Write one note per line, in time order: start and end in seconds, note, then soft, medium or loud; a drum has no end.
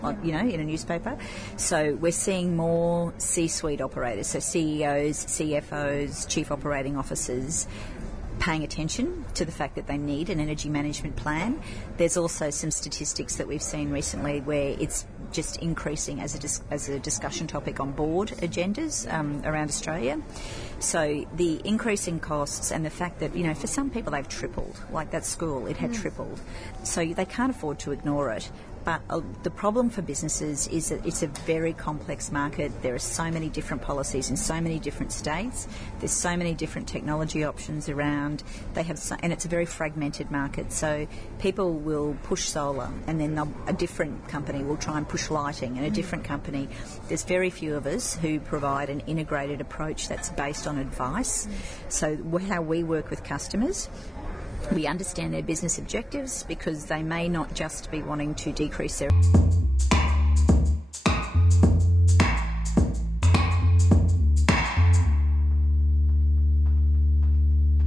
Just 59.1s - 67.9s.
59.10 59.59 F2 medium
59.23 shaker medium
59.34 kick medium
59.34 shaker medium
59.51 shaker soft
59.63 59.86 C2 loud
59.80 shaker medium
59.91 60.44 D2 loud
59.91 finger snap medium
59.91 kick loud
59.91 shaker soft
60.08 shaker soft
60.37 shaker medium
60.48 60.72 D2 medium
60.48 kick loud
60.48 shaker medium
60.66 shaker soft
60.94 shaker medium
61.06 finger snap loud
61.06 kick medium
61.06 shaker medium
61.23 shaker soft
61.34 62.22 F2 medium
61.51 shaker medium
61.63 kick loud
61.63 shaker soft
61.80 shaker soft
62.08 shaker medium
62.20 63.17 A1 medium
62.20 finger snap medium
62.20 kick loud
62.20 shaker medium
62.37 shaker soft
62.66 shaker medium
62.77 kick loud
62.77 shaker medium
62.94 shaker soft
63.22 63.59 F2 medium
63.22 finger snap soft
63.22 shaker medium
63.34 finger snap medium
63.34 kick loud
63.34 shaker soft
63.51 shaker soft
63.62 64.15 F2 medium
63.80 shaker medium
63.91 kick medium
63.91 shaker medium
64.09 shaker soft
64.19 64.43 D2 medium
64.37 shaker medium
64.49 finger snap medium
64.49 kick loud
64.49 shaker soft
64.65 shaker soft
64.77 65.00 F2 loud
64.94 shaker medium
65.05 67.87 D2 medium
65.05 shaker soft
65.23 shaker soft
65.51 shaker medium
65.63 shaker soft
65.80 shaker soft
66.08 shaker medium
66.20 shaker soft
66.37 shaker soft
66.66 shaker medium
66.77 shaker soft
66.94 shaker soft
67.22 shaker medium
67.34 shaker soft
67.50 shaker soft
67.79 shaker medium